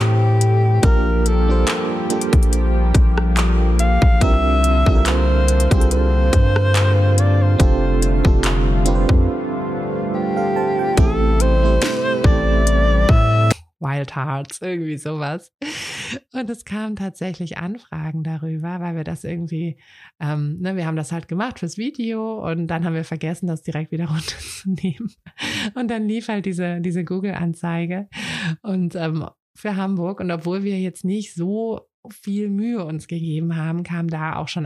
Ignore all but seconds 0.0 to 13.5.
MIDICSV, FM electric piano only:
0, 0, Header, 1, 2, 480
1, 0, Start_track
1, 0, Tempo, 845070
1, 473, Time_signature, 4, 2, 24, 8
1, 7681, End_track
2, 0, Start_track
2, 0, Title_t, "FM electric piano"
2, 0, Program_c, 0, 5
2, 0, Control_c, 0, 64, 127
2, 0, Note_on_c, 0, 57, 69
2, 0, Note_on_c, 0, 60, 64
2, 0, Note_on_c, 0, 64, 64
2, 0, Note_on_c, 0, 67, 62
2, 0, Note_on_c, 0, 72, 78
2, 238, Note_off_c, 0, 57, 0
2, 240, Note_off_c, 0, 60, 0
2, 243, Note_off_c, 0, 64, 0
2, 246, Note_off_c, 0, 67, 0
2, 248, Note_off_c, 0, 72, 0
2, 468, Note_on_c, 0, 58, 89
2, 472, Note_on_c, 0, 62, 83
2, 477, Note_on_c, 0, 65, 83
2, 482, Control_c, 0, 64, 0
2, 482, Note_on_c, 0, 67, 83
2, 486, Note_on_c, 0, 70, 97
2, 565, Control_c, 0, 64, 127
2, 794, Note_off_c, 0, 58, 0
2, 796, Note_off_c, 0, 62, 0
2, 798, Note_off_c, 0, 65, 0
2, 801, Note_off_c, 0, 67, 0
2, 803, Note_off_c, 0, 70, 0
2, 839, Note_on_c, 0, 58, 70
2, 845, Note_on_c, 0, 62, 66
2, 849, Note_on_c, 0, 65, 69
2, 853, Note_on_c, 0, 67, 66
2, 858, Note_on_c, 0, 72, 85
2, 1152, Note_off_c, 0, 58, 0
2, 1155, Note_off_c, 0, 62, 0
2, 1157, Note_off_c, 0, 65, 0
2, 1159, Note_off_c, 0, 67, 0
2, 1162, Note_off_c, 0, 72, 0
2, 1189, Note_on_c, 0, 58, 69
2, 1193, Note_on_c, 0, 62, 65
2, 1198, Note_on_c, 0, 65, 66
2, 1203, Note_on_c, 0, 67, 63
2, 1208, Note_on_c, 0, 69, 81
2, 2046, Note_off_c, 0, 58, 0
2, 2048, Note_off_c, 0, 62, 0
2, 2051, Note_off_c, 0, 65, 0
2, 2053, Note_off_c, 0, 67, 0
2, 2056, Note_off_c, 0, 69, 0
2, 2387, Note_on_c, 0, 60, 94
2, 2392, Note_on_c, 0, 62, 87
2, 2396, Note_on_c, 0, 65, 86
2, 2399, Control_c, 0, 64, 0
2, 2402, Note_on_c, 0, 67, 84
2, 2407, Note_on_c, 0, 70, 103
2, 2517, Control_c, 0, 64, 127
2, 2713, Note_off_c, 0, 60, 0
2, 2716, Note_off_c, 0, 62, 0
2, 2718, Note_off_c, 0, 65, 0
2, 2721, Note_off_c, 0, 67, 0
2, 2723, Note_off_c, 0, 70, 0
2, 2757, Note_on_c, 0, 60, 77
2, 2761, Note_on_c, 0, 62, 72
2, 2766, Note_on_c, 0, 65, 72
2, 2771, Note_on_c, 0, 67, 68
2, 2775, Note_on_c, 0, 69, 66
2, 2803, Note_off_c, 0, 69, 0
2, 2812, Note_on_c, 0, 70, 78
2, 3178, Note_off_c, 0, 60, 0
2, 3180, Note_off_c, 0, 62, 0
2, 3183, Note_off_c, 0, 65, 0
2, 3186, Note_off_c, 0, 67, 0
2, 3206, Note_off_c, 0, 70, 0
2, 3237, Note_on_c, 0, 60, 76
2, 3243, Note_on_c, 0, 62, 67
2, 3247, Note_on_c, 0, 65, 71
2, 3253, Note_on_c, 0, 67, 67
2, 3257, Note_on_c, 0, 68, 65
2, 3284, Note_off_c, 0, 68, 0
2, 3294, Note_on_c, 0, 69, 81
2, 4077, Note_off_c, 0, 60, 0
2, 4080, Note_off_c, 0, 62, 0
2, 4082, Note_off_c, 0, 65, 0
2, 4085, Note_off_c, 0, 67, 0
2, 4105, Note_off_c, 0, 69, 0
2, 4308, Note_on_c, 0, 60, 96
2, 4313, Note_on_c, 0, 62, 84
2, 4317, Note_on_c, 0, 65, 86
2, 4320, Control_c, 0, 64, 0
2, 4323, Note_on_c, 0, 67, 85
2, 4328, Note_on_c, 0, 69, 99
2, 4416, Control_c, 0, 64, 127
2, 4634, Note_off_c, 0, 60, 0
2, 4636, Note_off_c, 0, 62, 0
2, 4639, Note_off_c, 0, 65, 0
2, 4641, Note_off_c, 0, 67, 0
2, 4644, Note_off_c, 0, 69, 0
2, 4678, Note_on_c, 0, 60, 72
2, 4683, Note_on_c, 0, 62, 70
2, 4688, Note_on_c, 0, 65, 68
2, 4693, Note_on_c, 0, 67, 66
2, 4697, Note_on_c, 0, 69, 82
2, 4991, Note_off_c, 0, 60, 0
2, 4994, Note_off_c, 0, 62, 0
2, 4996, Note_off_c, 0, 65, 0
2, 4999, Note_off_c, 0, 67, 0
2, 5001, Note_off_c, 0, 69, 0
2, 5028, Note_on_c, 0, 60, 87
2, 5032, Note_on_c, 0, 62, 78
2, 5038, Note_on_c, 0, 65, 79
2, 5043, Note_on_c, 0, 67, 82
2, 5048, Note_on_c, 0, 71, 76
2, 5080, Note_off_c, 0, 71, 0
2, 5085, Note_on_c, 0, 72, 100
2, 5779, Note_off_c, 0, 72, 0
2, 5886, Note_off_c, 0, 60, 0
2, 5888, Note_off_c, 0, 62, 0
2, 5888, Note_on_c, 0, 77, 69
2, 5891, Note_off_c, 0, 65, 0
2, 5892, Note_on_c, 0, 69, 59
2, 5893, Note_off_c, 0, 67, 0
2, 5990, Note_off_c, 0, 77, 0
2, 5992, Note_off_c, 0, 69, 0
2, 5998, Note_on_c, 0, 81, 72
2, 6002, Note_on_c, 0, 72, 57
2, 6119, Note_off_c, 0, 81, 0
2, 6121, Note_off_c, 0, 72, 0
2, 6129, Note_on_c, 0, 79, 66
2, 6229, Note_on_c, 0, 57, 93
2, 6234, Note_on_c, 0, 60, 86
2, 6239, Note_on_c, 0, 64, 87
2, 6240, Control_c, 0, 64, 0
2, 6243, Note_on_c, 0, 67, 90
2, 6248, Note_on_c, 0, 69, 105
2, 6339, Control_c, 0, 64, 127
2, 6354, Note_off_c, 0, 79, 0
2, 6554, Note_off_c, 0, 57, 0
2, 6557, Note_off_c, 0, 60, 0
2, 6559, Note_off_c, 0, 64, 0
2, 6562, Note_off_c, 0, 67, 0
2, 6564, Note_off_c, 0, 69, 0
2, 6600, Note_on_c, 0, 57, 72
2, 6605, Note_on_c, 0, 60, 66
2, 6609, Note_on_c, 0, 64, 71
2, 6614, Note_on_c, 0, 67, 69
2, 6619, Note_on_c, 0, 72, 82
2, 6912, Note_off_c, 0, 57, 0
2, 6915, Note_off_c, 0, 60, 0
2, 6917, Note_off_c, 0, 64, 0
2, 6919, Note_off_c, 0, 67, 0
2, 6922, Note_off_c, 0, 72, 0
2, 6949, Note_on_c, 0, 57, 73
2, 6953, Note_on_c, 0, 60, 67
2, 6959, Note_on_c, 0, 64, 73
2, 6964, Note_on_c, 0, 67, 67
2, 6968, Note_on_c, 0, 69, 83
2, 7681, Note_off_c, 0, 57, 0
2, 7681, Note_off_c, 0, 60, 0
2, 7681, Note_off_c, 0, 64, 0
2, 7681, Note_off_c, 0, 67, 0
2, 7681, Note_off_c, 0, 69, 0
2, 7681, End_track
0, 0, End_of_file